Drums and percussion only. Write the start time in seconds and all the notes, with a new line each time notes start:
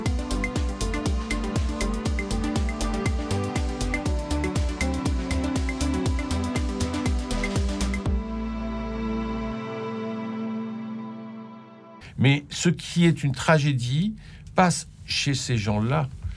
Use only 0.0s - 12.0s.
0.06 kick, closed hi-hat, mid tom, ride, claves
0.19 closed hi-hat
0.31 closed hi-hat, open hi-hat
0.44 closed hi-hat, claves
0.56 kick, snare, closed hi-hat, ride
0.69 closed hi-hat
0.81 closed hi-hat, mid tom, open hi-hat
0.94 closed hi-hat, claves
1.06 kick, closed hi-hat, ride
1.20 snare
1.30 snare, closed hi-hat, open hi-hat, claves
1.44 closed hi-hat
1.56 kick, snare, closed hi-hat, mid tom, open hi-hat, ride
1.69 closed hi-hat
1.80 closed hi-hat, open hi-hat, claves
1.94 closed hi-hat
2.05 kick, closed hi-hat, ride
2.19 closed hi-hat, claves
2.31 closed hi-hat, mid tom, open hi-hat
2.44 closed hi-hat
2.56 kick, snare, closed hi-hat, ride
2.69 closed hi-hat, claves
2.81 closed hi-hat, open hi-hat
2.94 closed hi-hat
3.06 kick, closed hi-hat, mid tom, ride, claves
3.19 snare
3.30 snare, closed hi-hat, open hi-hat
3.44 closed hi-hat
3.55 kick, snare, closed hi-hat, ride, claves
3.69 closed hi-hat
3.81 closed hi-hat, mid tom, open hi-hat
3.94 closed hi-hat, claves
4.05 kick, closed hi-hat, ride
4.19 closed hi-hat
4.30 closed hi-hat, open hi-hat
4.44 closed hi-hat, claves
4.55 kick, snare, closed hi-hat, mid tom, ride
4.69 closed hi-hat
4.81 closed hi-hat, open hi-hat, claves
4.94 closed hi-hat
5.05 kick, closed hi-hat, ride
5.19 snare
5.31 snare, closed hi-hat, mid tom, open hi-hat, claves
5.44 closed hi-hat
5.56 kick, snare, closed hi-hat, open hi-hat, ride
5.69 closed hi-hat, claves
5.80 closed hi-hat, open hi-hat
5.94 closed hi-hat
6.06 kick, closed hi-hat, mid tom, ride
6.19 closed hi-hat, claves
6.31 closed hi-hat, open hi-hat
6.44 closed hi-hat
6.55 kick, snare, closed hi-hat, ride, claves
6.69 closed hi-hat
6.80 snare, closed hi-hat, mid tom, open hi-hat
6.93 snare, closed hi-hat
7.06 kick, closed hi-hat, ride, claves
7.19 snare, closed hi-hat
7.31 snare, closed hi-hat, open hi-hat
7.37 snare, closed hi-hat
7.43 snare, closed hi-hat, claves
7.50 snare, closed hi-hat
7.56 kick, snare, closed hi-hat, mid tom, ride
7.69 snare, closed hi-hat
7.81 snare, closed hi-hat, open hi-hat
7.94 closed hi-hat, claves
8.06 kick